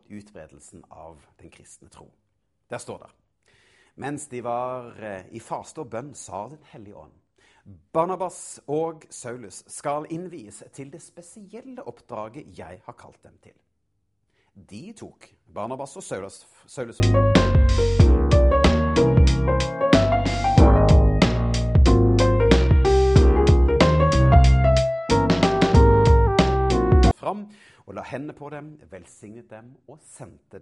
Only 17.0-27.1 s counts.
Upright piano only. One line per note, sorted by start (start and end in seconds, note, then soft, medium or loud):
17.00 17.16 F#3 medium
17.00 17.16 A#3 medium
17.00 17.16 C4 medium
17.00 17.17 F4 medium
17.00 17.11 D#5 loud
17.14 17.36 C#5 medium
17.36 17.76 C5 medium
17.78 18.08 A#4 medium
17.99 18.92 F3 medium
17.99 18.93 A#3 medium
17.99 18.93 D#4 medium
18.31 18.52 D5 medium
18.51 18.93 C#5 medium
18.96 20.54 E3 medium
18.96 20.54 A#3 soft
18.96 20.54 C#4 medium
18.96 19.50 A#4 loud
19.48 19.78 C5 medium
19.81 19.93 C#5 medium
19.94 20.14 E5 loud
20.12 20.46 F5 medium
20.44 20.75 G5 medium
20.56 21.03 G3 medium
20.56 21.03 A#3 medium
20.56 21.03 C4 medium
20.76 21.69 D#5 medium
21.85 22.32 F#3 medium
21.85 22.32 A#3 medium
21.85 22.32 C4 medium
21.85 22.32 F4 medium
22.20 22.40 C5 medium
22.40 22.81 A#4 loud
22.85 23.37 G4 loud
23.15 23.61 F3 medium
23.15 23.61 A#3 medium
23.15 23.62 D#4 medium
23.36 23.69 G#4 medium
23.68 23.73 A#4 medium
23.81 23.99 C5 loud
24.00 24.30 C#5 loud
24.32 24.65 F5 loud
24.64 25.57 E5 loud
25.09 25.71 E3 medium
25.09 25.71 A#3 medium
25.09 25.71 C#4 medium
25.73 25.98 G#3 medium
25.73 25.99 A#3 medium
25.73 25.99 C4 medium
25.73 25.99 D#4 medium
25.73 26.00 G4 medium
26.70 26.95 F#3 medium
26.70 26.95 A#3 medium
26.70 26.96 C4 medium
26.70 26.96 D#4 medium
26.74 26.97 F4 medium
27.02 27.11 F#3 medium
27.02 27.11 A#3 medium
27.02 27.11 C4 medium
27.02 27.11 D#4 medium
27.02 27.11 F5 medium